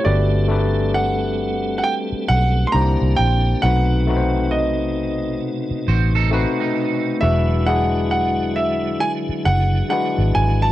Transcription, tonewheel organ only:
X:1
M:4/4
L:1/8
Q:"Swing 16ths" 1/4=67
K:Bphr
V:1 name="Tonewheel organ"
[G,A,CA]6 [D,_B,CE]2 | [B,,C,A,^D]8 | [D,F,^G,E]8 |]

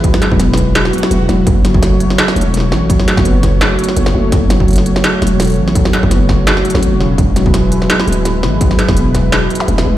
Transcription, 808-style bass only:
X:1
M:4/4
L:1/16
Q:"Swing 16ths" 1/4=168
K:F#m
V:1 name="808-style bass" clef=bass
G,,, z2 E,,,6- E,,, z2 E,,,2 E,,,2 | F,,,8 z2 E,,,4 A,,,2- | A,,, z2 F,,,6- F,,, z2 F,,,2 F,,,2 | F,,,8 z2 E,,,4 A,,,2- |
A,,, z2 F,,,6- F,,, z G,,,2 E,,,3 | E,,,8 z2 D,,,4 G,,,2- | G,,, z2 E,,,6- E,,, z2 E,,,2 E,,,2 |]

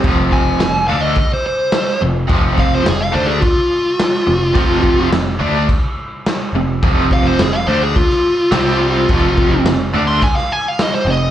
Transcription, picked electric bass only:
X:1
M:4/4
L:1/8
Q:1/4=106
K:F
V:1 name="Picked electric bass" clef=bass
F,,,2 F,,, D,, z3 F,,, | F,,,2 F,,, D,, z3 F,,, | F,,,2 F,,, D,, z3 F,,, | F,,,2 F,,, D,, z2 C,,2 |
F,,,2 F,,, D,, z3 F,,, |]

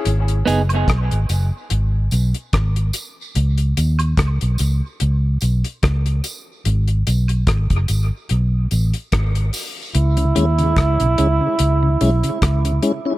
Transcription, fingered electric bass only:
X:1
M:4/4
L:1/16
Q:"Swing 16ths" 1/4=73
K:C#m
V:1 name="Fingered electric bass" clef=bass
G,,,2 F,,,2 B,,, G,,, F,,, z G,,,2 B,,, z G,,,2 z2 | C,,2 D,,2 C,, B,,, C,, z C,,2 B,,, z C,,2 z2 | G,,,2 B,,,2 G,,, F,,, G,,, z B,,,2 A,,, z G,,,2 z2 | C,,2 D,,2 C,, B,,, C,, z C,,2 B,,, z C,,2 z2 |]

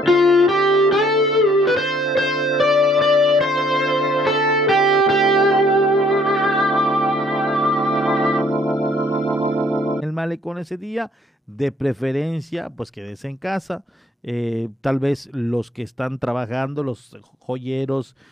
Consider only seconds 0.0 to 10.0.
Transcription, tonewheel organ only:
X:1
M:12/8
L:1/8
Q:3/8=48
K:Ddor
V:1 name="Tonewheel organ"
[D,CFAe]12 | [D,A,CEF]12 |]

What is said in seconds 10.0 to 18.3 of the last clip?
el malecón ese día, de preferencia, pues quédese en casa. Eh, tal vez los que están trabajando, los joyeros,